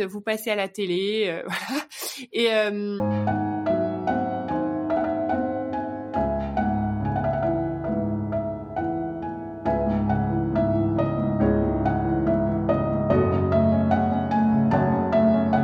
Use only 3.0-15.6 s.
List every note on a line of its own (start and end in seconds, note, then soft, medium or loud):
3.00 6.11 G#2 medium
3.00 4.46 C5 medium
3.00 3.30 G#5 medium
3.27 4.48 D#3 soft
3.27 3.69 F#5 medium
3.66 5.28 F#3 soft
3.66 4.09 E5 medium
4.07 5.31 C4 medium
4.07 4.50 F#5 medium
4.48 6.12 D#3 medium
4.48 6.12 C5 medium
4.48 4.91 G#5 medium
4.90 4.97 E5 medium
4.97 5.04 F#5 medium
5.04 5.33 E5 medium
5.29 6.13 C4 medium
5.29 5.74 F#5 medium
5.73 6.12 G#5 medium
6.14 9.61 C#2 medium
6.14 7.22 E5 medium
6.14 6.58 G#5 medium
6.57 7.87 G#2 soft
6.57 7.07 F#5 medium
7.00 8.74 C#3 soft
7.05 7.15 G#5 medium
7.16 7.25 F#5 medium
7.24 7.33 E5 medium
7.33 7.43 F#5 medium
7.43 8.76 E3 soft
7.43 7.83 E5 medium
7.84 9.62 G#2 soft
7.84 9.61 B4 soft
7.84 8.31 E5 medium
8.32 8.79 E5 medium
8.76 9.63 E3 soft
8.76 9.23 F#5 medium
9.22 9.64 G#5 medium
9.65 11.38 C#2 medium
9.65 11.37 B4 medium
9.65 10.54 E5 medium
9.65 10.10 G#5 medium
9.86 10.51 G#2 soft
10.08 10.94 C#3 soft
10.08 10.55 F#5 medium
10.29 10.72 E3 soft
10.52 11.16 G#2 soft
10.52 11.00 E5 medium
10.74 12.03 E3 soft
10.96 11.82 C#3 soft
10.96 11.42 D#5 medium
11.18 11.61 G#2 soft
11.40 13.06 C#2 medium
11.40 13.07 E4 medium
11.40 13.07 G#4 medium
11.40 11.85 C#5 medium
11.62 12.24 G#2 soft
11.83 12.68 C#3 soft
11.83 12.28 F#5 medium
12.05 12.46 E3 medium
12.26 12.89 G#2 soft
12.26 12.70 E5 medium
12.48 13.09 E3 medium
12.69 13.09 C#3 medium
12.69 13.09 D#5 medium
12.90 13.10 G#2 soft
13.10 14.70 F#1 medium
13.10 14.70 F#2 medium
13.10 14.70 F#4 medium
13.10 14.70 A4 medium
13.10 13.48 D#5 medium
13.31 13.91 C#3 medium
13.51 14.29 A3 medium
13.51 13.89 E5 medium
13.72 14.10 C#4 medium
13.91 14.50 C#3 medium
13.91 14.33 F#5 medium
14.11 15.32 C#4 medium
14.31 15.11 A3 medium
14.31 14.70 G#5 loud
14.52 14.90 C#3 medium
14.71 15.64 F#1 medium
14.71 15.64 F#2 medium
14.71 15.64 C#5 medium
14.71 15.51 F#5 medium
14.71 15.15 A5 loud
14.92 15.53 C#3 medium
15.12 15.64 A3 medium
15.12 15.56 E5 medium
15.34 15.64 C#4 medium
15.53 15.64 C#3 medium
15.53 15.64 F#5 medium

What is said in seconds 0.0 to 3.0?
Vous passez à la télé. voilà. Et